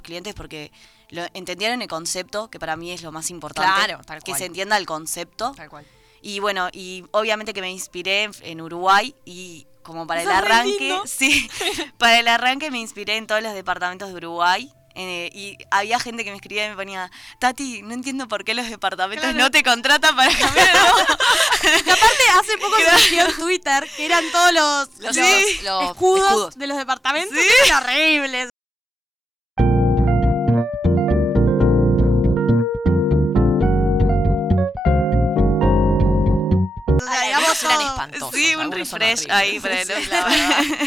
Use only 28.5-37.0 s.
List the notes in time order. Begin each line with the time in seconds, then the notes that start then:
29.58 A#1 D3 G3 C4 F4 A#4 G5
29.97 A#1
30.07 F5
30.22 A#1
30.35 muted fretless electric bass stroke
30.48 A#2
30.58 D5
30.73 muted fretless electric bass stroke
30.84 F2 D3 G3 C4 F4 A#4
30.97 F5
31.08 D2 D5
31.35 A#1 D3 G3 C4 F4 A#4
31.47 C5
31.59 A#1 D3 G3 C4 F4 A#4
31.98 A#1
32.24 A#1
32.36 A#4, muted fretless electric bass stroke
32.48 A#2
32.74 muted fretless electric bass stroke
32.85 F2 D3 G3 C4 F4 A#4
33.11 D2
33.35 A#1 D3 G3 C4 F4 A4
33.60 F#1 D#3 G#3 C#4 F#4 A#4 F#5
34.00 F#1
34.09 F5
34.25 F#1
34.37 muted fretless electric bass stroke
34.50 F#2
34.58 C#5
34.74 F#5, muted fretless electric bass stroke
34.85 C#2 D#3 G#3 C#4 F#4 C5 F5
35.12 A#1
35.36 F#1 D#3 G#3 C#4 F#4 A#4
35.61 F#1 D#3 G#3 C#4 F#4 C5 A#5
36.00 F#1
36.26 F#1
36.39 muted fretless electric bass stroke
36.51 F#2
36.76 muted fretless electric bass stroke
36.88 C#2 D#3 G#3 C#4 F#4 A#4